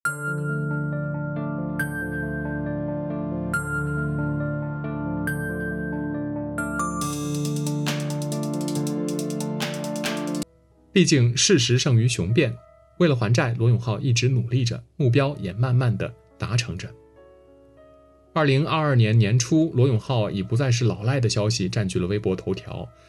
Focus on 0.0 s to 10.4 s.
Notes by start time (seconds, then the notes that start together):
0.05 D2 A2 D3 F3 F6
0.27 F3
0.49 A3
0.71 D4
0.93 D5
1.14 D4
1.36 A3 D4
1.58 F3
1.79 D3 G6
2.01 F3
2.23 A3
2.45 D4
2.66 D5
2.88 D4
3.10 A3 D4
3.32 F3
3.53 D3 F6
3.75 F3
3.97 A3
4.19 D4
4.40 D5
4.62 D4
4.84 A3 D4
5.06 F3
5.27 D3 G6
5.49 F3
5.71 A3
5.93 D4
6.14 D5
6.36 D4
6.58 A3 D4 F6
6.79 F3 D6
7.01 D3 A3 F4, closed hi-hat, crash
7.13 closed hi-hat
7.23 F3
7.35 closed hi-hat
7.45 A3, closed hi-hat
7.56 closed hi-hat
7.66 D4, closed hi-hat
7.88 D5, snare, clap, closed hi-hat
8.00 closed hi-hat
8.10 D4, closed hi-hat
8.22 closed hi-hat
8.32 A3 D4, closed hi-hat
8.43 closed hi-hat
8.54 F3, closed hi-hat
8.61 closed hi-hat
8.68 closed hi-hat
8.75 D3, closed hi-hat
8.87 closed hi-hat
8.97 F3
9.09 closed hi-hat
9.19 A3, closed hi-hat
9.30 closed hi-hat
9.40 D4, closed hi-hat
9.61 D5, snare, clap, closed hi-hat
9.74 closed hi-hat
9.84 D4, closed hi-hat
9.96 closed hi-hat
10.05 A3 D4, snare, clap, closed hi-hat
10.17 closed hi-hat
10.27 F3, closed hi-hat
10.35 closed hi-hat